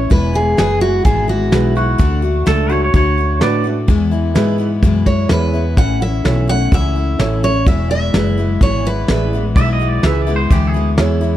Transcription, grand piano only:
0.57 E4 G#4 B4
1.52 E4 G#4 B4
2.46 D4 F#4 A4
3.40 D4 F#4 B4
4.34 E4 G#4 B4
5.29 E4 G#4 C#5
6.24 E4 A4 C#5
7.18 E4 A4 C#5
8.13 E4 G#4 B4
9.08 E4 G#4 D5
10.03 E4 G#4 B4
10.98 E4 G#4 C#5

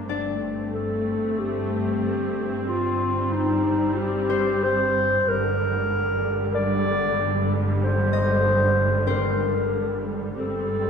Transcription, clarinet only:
0.74 A4
1.39 G4
2.68 F4
3.33 D#4
3.98 G4
4.63 C5
5.28 A#4
6.55 D5
7.84 C5
9.09 A#4
10.38 A4

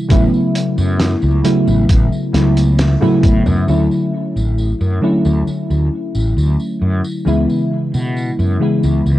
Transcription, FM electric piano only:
0.09 C#3 F#3 A3 B3 E4
1.44 C#3 F#3 A3 B3 E4
2.33 C#3 F#3 A3 B3 E4
3.01 C#3 F#3 A3 B3 E4
3.67 D3 F#3 A3 C#4 E4
5.01 D3 F#3 A3 C#4 E4
7.25 C#3 E3 G#3 B3 E4
8.59 C#3 E3 G#3 B3 E4

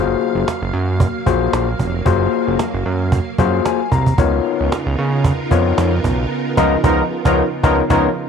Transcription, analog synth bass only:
Already playing: F#1
0.35 F#1
0.62 F#1
0.73 F#2
1.26 A#1
1.53 A#1
1.80 F1
2.06 F#1
2.47 F#1
2.74 F#1
2.86 F#2
3.38 F#2
3.92 C2
4.18 C#2
4.60 C#2
4.86 C#2
4.98 C#3
5.51 F2
5.78 F2
6.04 B1
6.57 C#2
6.84 C#2
7.25 C#2
7.63 C#2
7.90 C#2

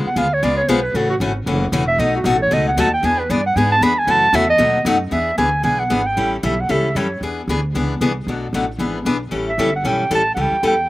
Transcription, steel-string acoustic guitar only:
0.16 C#3 G#3 B3 F4 G#4
0.43 C#3 G#3 B3 F4 G#4
0.69 C#3 G#3 B3 F4 G#4
0.95 C#3 E3 A3 C#4 F#4
1.21 C#3 E3 A3 C#4 F#4
1.47 C#3 E3 A3 C#4 F#4
1.72 C#3 E3 A3 C#4 F#4
1.99 B2 F#3 A3 D#4 F#4
2.25 B2 F#3 A3 D#4 F#4
2.51 B2 F#3 A3 D#4 F#4
2.77 B2 F#3 A3 D#4 F#4
3.03 E3 B3 D4 G#4
3.30 E3 B3 D4 G#4
3.57 E3 B3 D4 G#4
3.82 E3 B3 D4 G#4
4.07 C#3 E3 A3 C#4 F#4
4.33 C#3 E3 A3 C#4 F#4
4.58 B2 F#3 A3 D#4 F#4
4.86 B2 F#3 A3 D#4 F#4
5.11 E3 B3 D4 G#4
5.38 E3 B3 D4 G#4
5.63 E3 B3 D4 G#4
5.90 E3 B3 D4 G#4
6.17 E3 G3 C#4 E4 A4
6.43 E3 G3 C#4 E4 A4
6.69 E3 G3 C#4 E4 A4
6.96 E3 G3 C#4 E4 A4
7.23 E3 B3 D4 G#4
7.49 E3 B3 D4 G#4
7.75 E3 B3 D4 G#4
8.01 E3 B3 D4 G#4
8.28 B2 F#3 A3 D4 F#4
8.54 B2 F#3 A3 D4 F#4
8.79 E3 B3 D4 G#4
9.06 E3 B3 D4 G#4
9.31 E3 G3 C#4 E4 A4
9.59 E3 G3 C#4 E4 A4
9.85 E3 G3 C#4 E4 A4
10.11 E3 G3 C#4 E4 A4
10.37 E3 G3 C#4 E4 A4
10.63 E3 G3 C#4 E4 A4

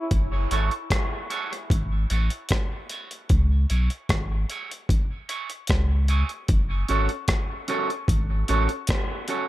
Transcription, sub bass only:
0.12 F#1
0.51 G#1
1.70 G#1
2.11 A1
3.30 C#2
3.71 B1
4.10 G#1
5.70 C#2
6.49 F#1
6.90 G#1
8.09 G#1
8.50 A1

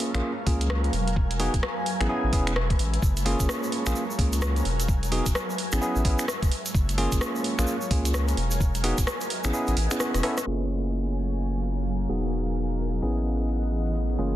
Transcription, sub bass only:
0.14 A#1
0.47 C#2
0.93 E1
1.54 E1
2.00 A1
2.24 A1
2.33 E1
2.79 A1
3.02 F#1
3.40 F#1
3.87 A#1
4.19 C#2
4.65 E1
5.26 E1
5.73 A1
5.96 A1
6.05 A1
6.42 E1
6.75 F#1
7.12 F#1
7.58 A#1
7.91 C#2
8.37 E1
8.98 E1
9.44 A1
9.68 A1
9.77 A1
10.14 E1
10.47 F#1
12.09 E1
13.02 A1
14.19 F#1

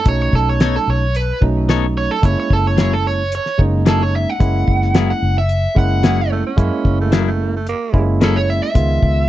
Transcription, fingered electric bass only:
0.06 B1
0.33 B1
0.88 B1
1.42 B1
2.23 F#1
2.50 F#1
3.59 F#1
4.40 F#1
4.68 F#1
5.22 F#1
5.76 F#1
6.58 F#2
6.85 F#1
7.94 F#1
8.76 C#2
9.03 C#2

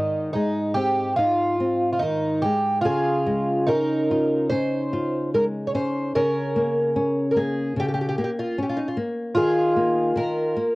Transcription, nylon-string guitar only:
Already playing: G#2 D#3
0.35 G#3
0.76 C4
1.18 D#4
1.60 C4
2.03 D#3
2.44 G#3
2.85 C#3
3.27 G#3
3.68 C#4
4.11 F4
4.52 C#4
4.93 F4
5.34 G#3
5.74 C#4
6.15 C#3
6.56 A#3
6.96 C#4
7.36 A#3
7.76 C#3
8.18 A#3
8.58 C#4
8.97 A#3
9.36 D#3
9.76 A#3
10.16 D#3
10.57 A#3

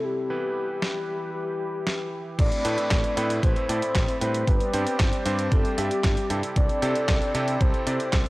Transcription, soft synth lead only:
0.04 G4
0.82 G4
1.34 G4
2.39 D5
3.43 C5
4.22 C5
4.48 B4
5.00 C5
5.52 A4
5.79 G4
6.56 D5
7.61 C5

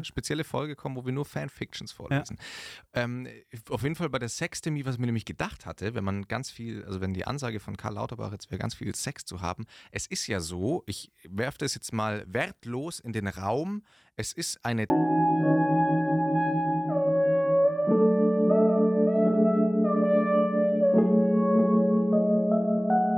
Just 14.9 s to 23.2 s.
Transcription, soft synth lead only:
Already playing: G#5
16.35 G#5
16.88 C#5
17.63 D5
18.49 E5
18.68 D5
19.06 E5
19.44 E5
19.83 D5
20.04 D5
20.81 C#5

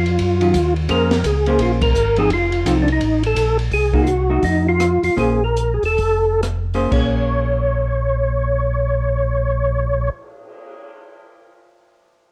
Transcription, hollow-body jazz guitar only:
0.41 D#3 F#3 C#4 F4
0.89 A#3 C#4 G#4 C5
1.47 A#3 C#4 G#4 C5
2.18 F3 C4 D#4 A4
2.66 F3 C4 D#4 A4
3.93 A#3 D#4 F#4
4.29 A3 D#4 F#4
5.17 A#3 C#4 G#4 C5
6.74 A#3 C#4 G#4 C5
6.91 A#3 C#4 G#4

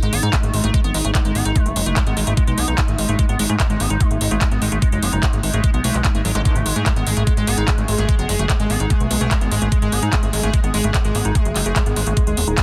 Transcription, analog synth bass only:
0.03 G#1
0.13 G#1
0.23 G#2
0.43 G#1
0.54 G#1
0.64 G#1
0.84 G#1
0.94 G#1
1.05 G#1
1.25 G#1
1.35 G#1
1.45 G#1
1.66 F#1
1.76 F#1
1.86 F#1
2.07 G#1
2.17 G#1
2.27 G#1
2.47 B1
2.58 B1
2.68 B1
2.88 G#1
2.98 G#1
3.09 G#1
3.29 G#1
3.39 G#1
3.50 G#2
3.70 G#1
3.80 G#1
3.90 G#1
4.11 G#1
4.21 G#1
4.31 G#1
4.52 G#1
4.62 G#1
4.72 G#1
4.92 F#1
5.03 F#1
5.13 F#1
5.33 G#1
5.43 G#1
5.54 G#1
5.74 B1
5.84 B1
5.94 B1
6.15 G#1
6.25 G#1
6.35 G#1
6.56 G#1
6.66 G#1
6.76 G#2
6.96 G#1
7.07 G#1
7.17 G#1
7.37 G#1
7.47 G#1
7.58 G#1
7.78 G#1
7.88 G#1
7.98 G#1
8.19 F#1
8.29 F#1
8.39 F#1
8.60 G#1
8.70 G#1
8.80 G#1
9.01 B1
9.11 B1
9.21 B1
9.41 G#1
9.52 G#1
9.62 G#1
9.82 G#1
9.92 G#1
10.03 G#2
10.23 G#1
10.33 G#1
10.43 G#1
10.64 G#1
10.74 G#1
10.84 G#1
11.05 G#1
11.15 G#1
11.25 G#1
11.45 F#1
11.56 F#1
11.66 F#1
11.86 G#1
11.96 G#1
12.07 G#1
12.27 D#1
12.37 D#1
12.47 D#1

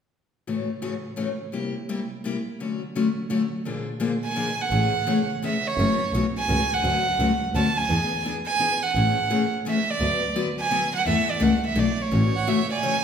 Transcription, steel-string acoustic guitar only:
0.47 A2 C#3 E3 A3 C#4 F#4
0.82 A2 C#3 E3 A3 C#4 F#4
1.16 A2 C#3 E3 A3 C#4 F#4
1.52 C3 G3 A#3 E4 G4
1.89 C3 G3 A#3 E4 G4
2.24 C3 G3 A#3 E4 G4
2.60 D3 F#3 A3 C#4 F#4
2.95 D3 F#3 A3 C#4 F#4
3.30 D3 F#3 A3 C#4 F#4
3.65 A#2 D3 F3 A#3 D4 G#4
4.00 A#2 D3 F3 A#3 D4 G#4
4.35 A#2 D3 F3 A#3 D4 G#4
4.71 C#3 E3 A3 C#4 G#4
5.07 C#3 E3 A3 C#4 G#4
5.42 C#3 E3 A3 C#4 G#4
5.79 C#3 E3 A3 C#4 F#4
6.14 C#3 E3 A3 C#4 F#4
6.48 C#3 E3 A3 C#4 F#4
6.84 D3 F#3 A3 C#4 F#4
7.20 D3 F#3 A3 C#4 F#4
7.55 D3 F#3 A3 C#4 F#4
7.90 E3 B3 D4 G#4
8.24 E3 B3 D4 G#4
8.59 E3 B3 D4 G#4
8.95 C#3 E3 A3 C#4 G#4
9.30 C#3 E3 A3 C#4 G#4
9.65 C#3 E3 A3 C#4 G#4
10.00 D3 F#3 B3 F#4 B4
10.36 D3 F#3 B3 F#4 B4
10.71 D3 F#3 B3 F#4 B4
11.07 E3 A3 D4 E4 A4
11.40 E3 A3 D4 E4 A4
11.75 E3 A3 D4 E4 A4
12.11 C#3 E3 A3 C#4 F#4
12.47 C#3 E3 A3 C#4 F#4
12.83 C#3 E3 A3 C#4 F#4

